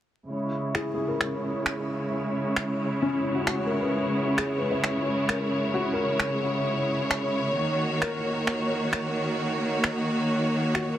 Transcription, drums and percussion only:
0.75 finger snap medium
1.21 finger snap medium
1.66 finger snap medium
2.56 finger snap medium
3.47 finger snap loud
4.38 finger snap loud
4.84 finger snap medium
5.29 finger snap loud
6.20 finger snap loud
7.11 finger snap loud
8.02 finger snap medium
8.47 finger snap medium
8.93 finger snap medium
9.84 finger snap medium
10.75 finger snap medium

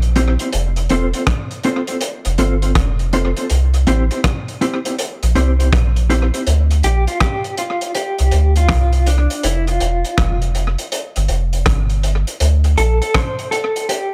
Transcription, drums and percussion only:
0.02 closed hi-hat soft
0.16 closed hi-hat medium
0.39 closed hi-hat medium
0.53 closed hi-hat medium
0.76 closed hi-hat soft
0.89 closed hi-hat medium
1.14 closed hi-hat medium
1.27 kick loud
1.27 cross-stick loud
1.27 closed hi-hat medium
1.51 closed hi-hat soft
1.64 closed hi-hat medium
1.87 closed hi-hat medium
2.01 closed hi-hat medium
2.25 closed hi-hat medium
2.38 closed hi-hat medium
2.62 closed hi-hat soft
2.75 kick loud
2.75 cross-stick loud
2.75 closed hi-hat medium
2.99 closed hi-hat soft
3.13 closed hi-hat medium
3.37 closed hi-hat medium
3.50 closed hi-hat medium
3.74 closed hi-hat soft
3.87 closed hi-hat medium
4.11 closed hi-hat medium
4.24 kick loud
4.24 cross-stick loud
4.24 closed hi-hat medium
4.48 closed hi-hat soft
4.61 closed hi-hat medium
4.85 closed hi-hat medium
4.99 closed hi-hat medium
5.23 closed hi-hat medium
5.36 closed hi-hat medium
5.60 closed hi-hat soft
5.73 kick loud
5.73 cross-stick loud
5.73 closed hi-hat medium
5.96 closed hi-hat soft
6.10 closed hi-hat medium
6.34 closed hi-hat medium
6.47 closed hi-hat medium
6.71 closed hi-hat soft
6.83 closed hi-hat medium
7.07 closed hi-hat soft
7.20 kick loud
7.20 cross-stick loud
7.20 closed hi-hat medium
7.44 closed hi-hat soft
7.58 closed hi-hat medium
7.81 closed hi-hat medium
7.95 closed hi-hat medium
8.19 closed hi-hat medium
8.31 closed hi-hat medium
8.56 closed hi-hat soft
8.69 kick loud
8.69 cross-stick loud
8.69 closed hi-hat medium
8.93 closed hi-hat soft
9.06 closed hi-hat medium
9.30 closed hi-hat medium
9.43 closed hi-hat medium
9.67 closed hi-hat medium
9.80 closed hi-hat medium
10.05 closed hi-hat medium
10.18 kick loud
10.18 cross-stick loud
10.18 closed hi-hat medium
10.42 closed hi-hat soft
10.55 closed hi-hat medium
10.78 closed hi-hat medium
10.92 closed hi-hat medium
11.16 closed hi-hat medium
11.28 closed hi-hat medium
11.53 closed hi-hat soft
11.66 kick loud
11.66 cross-stick loud
11.66 closed hi-hat medium
11.90 closed hi-hat soft
12.03 closed hi-hat medium
12.27 closed hi-hat medium
12.40 closed hi-hat medium
12.64 closed hi-hat soft
12.77 closed hi-hat medium
13.02 closed hi-hat soft
13.14 kick loud
13.14 cross-stick loud
13.14 closed hi-hat medium
13.39 closed hi-hat soft
13.52 closed hi-hat medium
13.76 closed hi-hat medium
13.89 closed hi-hat medium

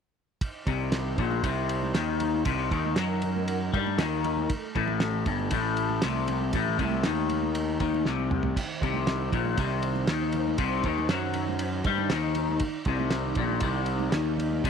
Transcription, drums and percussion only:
0.41 kick loud
0.41 ride medium
0.67 kick medium
0.67 ride medium
0.92 snare loud
0.92 ride medium
1.18 kick loud
1.18 ride medium
1.18 low conga medium
1.31 high conga medium
1.43 kick loud
1.43 ride medium
1.69 ride medium
1.83 high conga medium
1.95 snare loud
1.95 ride medium
2.20 ride medium
2.20 low conga medium
2.34 high conga medium
2.45 kick loud
2.45 ride medium
2.71 kick loud
2.71 ride medium
2.85 high conga medium
2.96 snare medium
2.96 ride medium
3.22 ride medium
3.22 low conga medium
3.36 high conga medium
3.48 ride medium
3.74 kick medium
3.74 ride medium
3.87 high conga medium
3.99 snare loud
3.99 ride medium
4.24 ride medium
4.24 low conga medium
4.37 high conga medium
4.50 kick loud
4.50 ride medium
4.75 kick medium
4.75 ride medium
4.88 high conga medium
5.00 snare loud
5.00 ride medium
5.26 kick loud
5.26 ride medium
5.26 low conga medium
5.40 high conga medium
5.51 kick loud
5.51 ride loud
5.77 ride medium
5.90 high conga medium
6.02 snare loud
6.02 ride loud
6.28 ride medium
6.28 low conga medium
6.41 high conga medium
6.53 kick loud
6.53 ride loud
6.66 low conga medium
6.79 kick medium
6.79 ride medium
6.91 high conga medium
7.03 snare loud
7.03 ride medium
7.29 ride medium
7.29 low conga medium
7.43 high conga medium
7.55 ride medium
7.80 kick medium
7.80 ride medium
7.94 high conga medium
8.05 snare medium
8.19 high conga medium
8.31 mid tom medium
8.31 low conga medium
8.43 floor tom medium
8.43 high conga medium
8.56 kick medium
8.56 crash medium
8.56 ride medium
8.82 kick medium
8.82 ride medium
8.94 high conga medium
9.07 snare loud
9.07 ride medium
9.32 kick loud
9.32 ride medium
9.32 low conga medium
9.45 high conga medium
9.57 kick loud
9.57 ride medium
9.83 ride medium
9.96 high conga medium
10.07 snare loud
10.07 ride loud
10.32 ride medium
10.32 low conga medium
10.48 high conga medium
10.58 kick loud
10.58 ride loud
10.84 kick medium
10.84 ride medium
10.98 high conga medium
11.09 snare loud
11.09 ride medium
11.34 ride medium
11.34 low conga medium
11.48 high conga medium
11.59 ride medium
11.84 kick loud
11.84 ride medium
11.98 high conga medium
12.10 snare loud
12.10 ride medium
12.35 ride medium
12.35 low conga medium
12.49 high conga medium
12.60 kick loud
12.60 ride medium
12.85 kick loud
12.85 ride medium
13.00 high conga medium
13.10 snare medium
13.10 ride medium
13.35 kick loud
13.35 ride medium
13.35 low conga medium
13.49 high conga medium
13.60 kick loud
13.60 ride loud
13.86 ride medium
13.99 high conga medium
14.12 snare loud
14.12 ride medium
14.38 ride medium
14.38 low conga medium
14.51 high conga medium
14.64 kick loud
14.64 ride medium

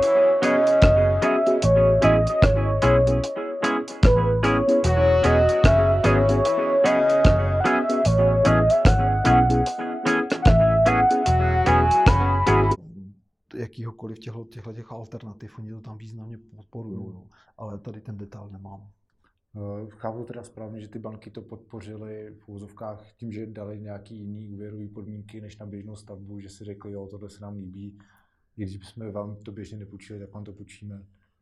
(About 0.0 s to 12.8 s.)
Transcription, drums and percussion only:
0.03 closed hi-hat medium
0.43 closed hi-hat medium
0.67 closed hi-hat medium
0.82 kick loud
0.82 cross-stick loud
0.82 closed hi-hat medium
1.22 closed hi-hat medium
1.46 closed hi-hat soft
1.62 closed hi-hat loud
2.02 closed hi-hat medium
2.27 closed hi-hat medium
2.43 kick medium
2.43 cross-stick loud
2.43 closed hi-hat medium
2.82 closed hi-hat medium
3.07 closed hi-hat soft
3.24 closed hi-hat medium
3.64 closed hi-hat medium
3.88 closed hi-hat soft
4.03 kick loud
4.03 cross-stick loud
4.03 closed hi-hat medium
4.44 closed hi-hat medium
4.69 closed hi-hat soft
4.84 closed hi-hat medium
5.24 closed hi-hat medium
5.49 closed hi-hat medium
5.64 kick medium
5.64 cross-stick loud
5.64 closed hi-hat medium
6.04 closed hi-hat medium
6.29 closed hi-hat soft
6.45 closed hi-hat medium
6.85 closed hi-hat medium
7.09 closed hi-hat soft
7.24 kick loud
7.24 cross-stick loud
7.24 closed hi-hat medium
7.65 closed hi-hat medium
7.90 closed hi-hat soft
8.05 closed hi-hat medium
8.45 closed hi-hat medium
8.70 closed hi-hat medium
8.85 kick medium
8.85 cross-stick loud
8.85 closed hi-hat medium
9.25 closed hi-hat medium
9.50 closed hi-hat soft
9.66 closed hi-hat medium
10.07 closed hi-hat medium
10.30 cross-stick medium
10.30 closed hi-hat soft
10.45 kick loud
10.45 cross-stick loud
10.45 closed hi-hat medium
10.86 closed hi-hat medium
11.11 closed hi-hat soft
11.26 closed hi-hat medium
11.66 closed hi-hat medium
11.91 closed hi-hat medium
12.06 kick loud
12.06 cross-stick loud
12.06 closed hi-hat medium
12.47 closed hi-hat medium
12.71 closed hi-hat soft

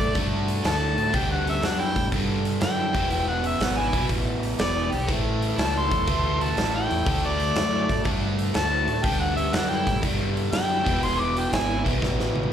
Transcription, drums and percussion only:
0.15 kick medium
0.15 open hi-hat medium
0.48 open hi-hat medium
0.65 snare loud
0.65 open hi-hat medium
0.98 open hi-hat medium
1.14 kick loud
1.14 open hi-hat medium
1.47 open hi-hat medium
1.63 snare loud
1.63 open hi-hat medium
1.96 kick medium
1.96 open hi-hat medium
2.12 kick medium
2.12 open hi-hat medium
2.45 open hi-hat medium
2.61 snare loud
2.61 open hi-hat medium
2.95 kick medium
2.95 open hi-hat medium
3.11 open hi-hat medium
3.44 open hi-hat medium
3.60 snare loud
3.60 open hi-hat medium
3.93 kick medium
3.93 open hi-hat medium
4.09 kick medium
4.09 open hi-hat medium
4.43 open hi-hat medium
4.59 snare loud
4.59 open hi-hat medium
4.92 open hi-hat medium
5.09 kick loud
5.09 open hi-hat medium
5.42 open hi-hat medium
5.59 snare loud
5.59 open hi-hat medium
5.91 kick medium
5.91 open hi-hat medium
6.07 kick loud
6.07 open hi-hat medium
6.41 open hi-hat medium
6.57 snare loud
6.57 open hi-hat medium
6.91 open hi-hat medium
7.06 kick loud
7.06 open hi-hat medium
7.40 open hi-hat medium
7.56 snare loud
7.56 open hi-hat medium
7.89 kick medium
7.89 open hi-hat medium
8.05 kick loud
8.05 open hi-hat medium
8.39 open hi-hat medium
8.54 snare loud
8.54 open hi-hat medium
8.88 open hi-hat medium
9.04 kick loud
9.04 open hi-hat medium
9.37 open hi-hat medium
9.53 snare loud
9.53 open hi-hat medium
9.87 kick medium
9.87 snare soft
9.87 open hi-hat medium
10.03 kick loud
10.03 open hi-hat medium
10.37 open hi-hat medium
10.53 snare loud
10.53 open hi-hat medium
10.86 kick medium
10.86 open hi-hat medium
11.03 open hi-hat medium
11.37 open hi-hat medium
11.53 snare loud
11.53 open hi-hat medium
11.86 kick medium
11.86 open hi-hat medium
12.02 kick medium
12.02 snare medium
12.20 snare medium
12.36 high tom medium
12.43 high tom medium

